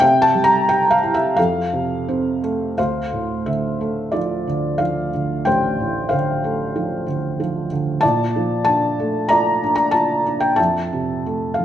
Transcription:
0.00 1.34 C3 medium
0.00 1.13 E5 medium
0.00 0.24 G5 loud
0.22 0.46 A5 loud
0.35 1.34 G3 medium
0.44 0.69 A#5 loud
0.69 1.36 G4 medium
0.69 0.92 G5 loud
0.91 1.15 F5 medium
1.03 1.37 E4 medium
1.14 1.38 E5 medium
1.36 2.74 F2 medium
1.36 2.74 A4 medium
1.36 2.39 F5 medium
1.73 2.75 C3 medium
2.08 2.76 C4 medium
2.44 2.77 A3 medium
2.78 5.43 D2 medium
2.78 4.11 C5 medium
2.78 3.48 F5 medium
3.13 4.44 A2 soft
3.46 4.46 D3 soft
3.46 4.16 E5 medium
3.81 5.10 A3 medium
4.12 4.78 F3 soft
4.12 5.42 F4 medium
4.12 4.82 D5 medium
4.47 5.12 D3 soft
4.78 6.08 F3 soft
4.78 5.47 F5 medium
5.14 6.11 D3 soft
5.45 7.99 A1 medium
5.45 6.09 C5 medium
5.45 6.13 G5 medium
5.80 7.04 A2 medium
6.09 7.05 D3 soft
6.09 7.67 C5 medium
6.09 7.66 F5 medium
6.44 7.68 A3 medium
6.76 7.38 F3 medium
7.07 7.70 D3 soft
7.40 8.01 F3 medium
7.72 8.02 D3 medium
8.01 10.55 A#2 medium
8.01 9.26 D5 medium
8.01 8.61 A5 loud
8.36 9.59 F3 medium
8.65 9.62 D4 medium
8.65 9.31 A5 medium
9.00 10.23 A3 medium
9.29 9.93 F4 medium
9.29 10.55 D5 medium
9.29 9.74 A#5 loud
9.64 10.25 D4 medium
9.76 9.91 A#5 medium
9.91 10.57 F4 medium
9.91 10.37 A5 medium
10.26 10.58 D4 medium
10.40 10.58 G5 medium
10.56 11.64 F2 medium
10.56 11.64 E5 medium
10.56 11.58 A5 medium
10.93 11.64 C3 medium
11.26 11.64 A3 soft
11.54 11.64 F5 medium
11.59 11.64 E3 medium

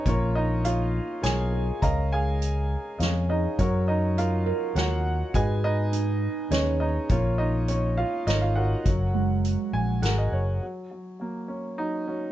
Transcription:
0.06 0.98 A#1 medium
0.06 1.78 A#3 medium
0.06 0.34 C#4 medium
0.06 0.34 F4 medium
0.06 0.34 A#4 medium
0.06 0.37 C#5 medium
0.06 kick medium
0.06 closed hi-hat soft
0.35 0.63 D#4 medium
0.35 0.65 D#5 medium
0.65 1.20 F4 medium
0.65 1.20 C#5 medium
0.65 1.25 F5 medium
0.65 closed hi-hat medium
1.22 1.70 B1 loud
1.22 1.80 F4 medium
1.22 1.79 G#4 medium
1.22 1.80 A#4 soft
1.22 1.80 C#5 medium
1.22 1.84 G#5 medium
1.22 snare medium
1.22 closed hi-hat medium
1.52 2.07 G#4 medium
1.82 2.75 C#2 medium
1.82 3.00 C#4 medium
1.82 2.10 A#4 medium
1.82 2.10 D#5 medium
1.82 2.10 F5 medium
1.82 2.12 A#5 medium
1.82 kick medium
1.82 closed hi-hat soft
2.12 2.97 G#4 medium
2.12 2.96 F5 medium
2.12 3.02 G#5 medium
2.42 closed hi-hat medium
2.99 3.46 F2 medium
2.99 3.28 C#4 medium
2.99 3.56 C#5 medium
2.99 3.28 D#5 soft
2.99 3.56 F5 medium
2.99 snare medium
2.99 closed hi-hat soft
3.29 3.57 D#4 medium
3.29 3.83 G#4 medium
3.29 3.59 D#5 medium
3.59 4.51 F#2 medium
3.59 5.30 F#3 medium
3.59 3.86 C#4 medium
3.59 3.86 F#4 medium
3.59 3.86 A#4 medium
3.59 3.89 C#5 medium
3.59 kick medium
3.59 closed hi-hat soft
3.88 4.16 D#4 medium
3.88 4.18 D#5 medium
4.18 4.72 F4 medium
4.18 4.72 A#4 medium
4.18 4.78 F5 medium
4.18 closed hi-hat medium
4.46 5.37 A#4 medium
4.75 5.22 D#2 medium
4.75 4.77 F#4 medium
4.75 5.32 F#4 medium
4.75 5.32 A#4 soft
4.75 5.32 C#5 medium
4.75 5.37 F#5 medium
4.75 snare medium
4.75 closed hi-hat soft
5.34 6.27 G#2 medium
5.34 7.06 G#3 medium
5.34 6.25 F#4 soft
5.34 5.62 G#4 medium
5.34 5.62 B4 medium
5.34 5.62 D#5 medium
5.34 5.65 G#5 medium
5.34 kick medium
5.34 closed hi-hat soft
5.64 6.48 D#4 medium
5.64 6.48 B4 medium
5.64 6.50 D#5 loud
5.92 6.83 D#4 medium
5.92 closed hi-hat medium
6.51 6.97 D#2 loud
6.51 7.35 C#4 medium
6.51 6.79 C#4 medium
6.51 7.08 G#4 medium
6.51 7.08 B4 soft
6.51 6.79 C#5 medium
6.51 6.79 D#5 medium
6.51 snare medium
6.51 closed hi-hat medium
6.80 7.08 D#4 medium
6.80 7.10 D#5 medium
7.09 8.02 A#1 medium
7.09 8.82 A#3 medium
7.09 7.38 C#4 medium
7.09 7.38 F4 medium
7.09 7.38 A#4 medium
7.09 7.40 C#5 medium
7.09 kick medium
7.09 closed hi-hat soft
7.38 7.66 D#4 medium
7.38 7.69 D#5 medium
7.68 7.96 C#4 medium
7.68 7.99 C#5 medium
7.68 closed hi-hat medium
7.97 8.26 F4 medium
7.97 8.28 F5 medium
8.27 8.73 G#1 loud
8.27 8.41 D#4 medium
8.27 8.42 F4 soft
8.27 8.56 A#4 medium
8.27 8.56 C#5 medium
8.27 8.42 D#5 medium
8.27 snare medium
8.27 closed hi-hat medium
8.41 8.56 F4 medium
8.41 8.57 F5 medium
8.56 10.00 F#4 medium
8.56 10.02 A#4 medium
8.56 10.29 C#5 soft
8.56 10.01 F#5 medium
8.86 9.55 F#1 medium
8.86 10.58 F#3 medium
8.86 kick medium
8.86 closed hi-hat soft
9.14 10.05 G#3 medium
9.45 closed hi-hat soft
9.73 10.00 A#1 medium
9.73 10.01 G#5 medium
10.02 10.29 G#1 medium
10.02 10.59 F#4 soft
10.02 10.59 G#4 soft
10.02 10.60 A#4 medium
10.02 10.16 F#5 medium
10.02 snare medium
10.02 closed hi-hat soft
10.18 10.32 D#5 medium
10.32 10.58 F#1 medium
10.32 10.60 C#5 medium
10.63 10.90 F#3 soft
10.91 11.18 F#3 soft
11.20 11.78 F#3 soft
11.20 11.48 A#3 medium
11.48 11.79 C#4 medium
11.78 12.07 F#3 soft
11.78 12.09 D#4 medium
12.07 12.31 F#3 soft
12.07 12.31 C#4 medium

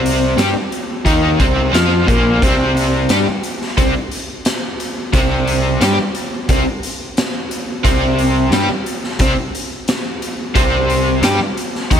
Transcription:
0.00 0.34 C2 medium
0.00 0.36 C3 medium
0.00 0.36 C4 medium
0.06 closed hi-hat medium
0.37 0.53 G2 loud
0.37 0.53 G3 medium
0.37 0.54 G4 loud
0.37 snare loud
0.37 closed hi-hat medium
0.54 muted picked electric bass stroke soft
0.54 muted overdriven electric guitar stroke medium
0.72 closed hi-hat medium
1.05 1.37 D#2 medium
1.05 1.38 D#3 medium
1.05 1.39 D#4 medium
1.05 kick medium
1.05 closed hi-hat medium
1.40 1.71 C2 medium
1.40 1.72 C3 medium
1.40 1.73 C4 medium
1.40 kick loud
1.40 closed hi-hat medium
1.73 2.05 F2 medium
1.73 2.06 F3 medium
1.73 2.07 F4 loud
1.73 snare loud
1.73 closed hi-hat medium
2.07 2.40 A#1 medium
2.07 2.40 A#2 medium
2.07 2.41 A#3 medium
2.07 kick loud
2.07 closed hi-hat medium
2.42 3.05 C2 medium
2.42 3.09 C3 medium
2.42 3.09 C4 medium
2.42 kick medium
2.42 closed hi-hat medium
2.77 closed hi-hat medium
3.09 3.25 G2 medium
3.09 3.26 G3 medium
3.09 3.26 G4 medium
3.09 snare loud
3.09 closed hi-hat medium
3.27 muted overdriven electric guitar stroke medium
3.27 muted picked electric bass stroke soft
3.43 closed hi-hat medium
3.62 snare soft
3.78 3.93 C2 medium
3.78 3.93 C3 medium
3.78 3.94 C4 medium
3.78 kick loud
3.78 closed hi-hat medium
4.11 closed hi-hat medium
4.45 snare loud
4.45 closed hi-hat medium
4.80 closed hi-hat medium
5.13 5.77 C2 medium
5.13 5.79 C3 medium
5.13 5.80 C4 medium
5.13 kick loud
5.13 closed hi-hat medium
5.47 closed hi-hat medium
5.81 5.96 G2 loud
5.81 5.97 G3 medium
5.81 5.97 G4 loud
5.81 snare loud
5.81 closed hi-hat medium
5.98 muted picked electric bass stroke soft
5.98 muted overdriven electric guitar stroke soft
6.15 closed hi-hat medium
6.49 6.64 C2 medium
6.49 6.65 C3 medium
6.49 6.65 C4 medium
6.49 kick loud
6.49 closed hi-hat medium
6.83 closed hi-hat medium
7.17 snare loud
7.17 closed hi-hat medium
7.51 closed hi-hat medium
7.84 8.48 C2 medium
7.84 8.51 C3 medium
7.84 8.51 C4 loud
7.84 kick medium
7.84 closed hi-hat medium
8.19 closed hi-hat medium
8.50 8.67 G2 loud
8.50 8.68 G3 medium
8.50 8.68 G4 loud
8.50 snare loud
8.50 closed hi-hat medium
8.69 muted picked electric bass stroke soft
8.69 muted overdriven electric guitar stroke medium
8.86 closed hi-hat medium
9.04 snare soft
9.19 9.35 C2 medium
9.19 9.36 C3 medium
9.19 9.36 C4 medium
9.19 kick medium
9.19 closed hi-hat medium
9.55 closed hi-hat medium
9.88 snare loud
9.88 closed hi-hat medium
10.22 closed hi-hat medium
10.55 11.19 C2 medium
10.55 11.21 C3 medium
10.55 11.22 C4 loud
10.55 kick loud
10.55 closed hi-hat medium
10.90 closed hi-hat medium
11.22 11.38 G2 medium
11.22 11.38 G3 medium
11.22 11.39 G4 medium
11.22 snare loud
11.22 closed hi-hat medium
11.39 muted picked electric bass stroke soft
11.39 muted overdriven electric guitar stroke soft
11.57 closed hi-hat medium
11.75 snare soft
11.91 11.99 D#2 medium
11.91 11.99 D#3 medium
11.91 11.99 D#4 medium
11.91 kick loud
11.91 closed hi-hat medium

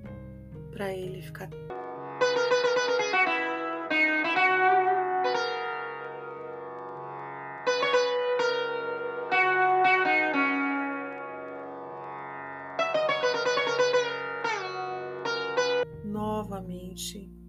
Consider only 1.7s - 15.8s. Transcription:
1.70 3.18 C#2 medium
1.70 3.83 F#2 medium
1.70 1.95 C#3 medium
1.95 2.59 C#3 medium
2.21 2.35 B4 medium
2.36 2.50 A#4 medium
2.51 2.63 B4 medium
2.59 4.48 C#3 medium
2.64 2.75 A#4 medium
2.76 2.87 B4 medium
2.88 2.98 A#4 medium
2.99 3.11 G#4 medium
3.13 3.26 F#4 medium
3.19 5.69 C#2 medium
3.26 3.84 E4 medium
3.83 6.33 F#2 medium
3.90 4.23 D#4 medium
4.24 4.36 E4 medium
4.36 5.30 F#4 medium
4.48 5.10 C#3 medium
5.10 6.95 C#3 medium
5.24 5.32 B4 medium
5.34 6.65 A#4 medium
5.69 8.18 C#2 medium
6.34 8.80 F#2 medium
6.95 7.56 C#3 medium
7.56 9.41 C#3 medium
7.67 7.81 B4 medium
7.82 7.92 C#5 medium
7.93 8.39 B4 medium
8.19 10.65 C#2 medium
8.39 9.36 A#4 medium
8.80 11.28 F#2 medium
9.32 9.83 F#4 medium
9.41 10.04 C#3 medium
9.84 10.04 F#4 medium
10.04 11.89 C#3 medium
10.04 10.33 D#4 medium
10.33 11.61 C#4 medium
10.65 14.25 C#2 medium
11.28 12.36 F#2 medium
11.89 13.01 C#3 medium
12.36 14.87 F#2 medium
12.79 12.94 E5 medium
12.94 13.08 D#5 medium
13.01 13.62 C#3 soft
13.09 13.22 C#5 medium
13.23 13.33 B4 medium
13.34 13.45 A#4 medium
13.45 13.56 B4 medium
13.57 13.68 C#5 medium
13.62 15.48 C#3 medium
13.67 13.78 A#4 medium
13.79 13.93 B4 medium
13.93 14.05 B4 medium
14.05 14.44 A#4 medium
14.25 15.83 C#2 medium
14.44 15.25 F#4 medium
14.87 15.83 F#2 medium
15.25 15.57 A#4 medium
15.48 15.83 C#3 soft
15.57 15.83 B4 medium

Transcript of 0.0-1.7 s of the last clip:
para ele ficar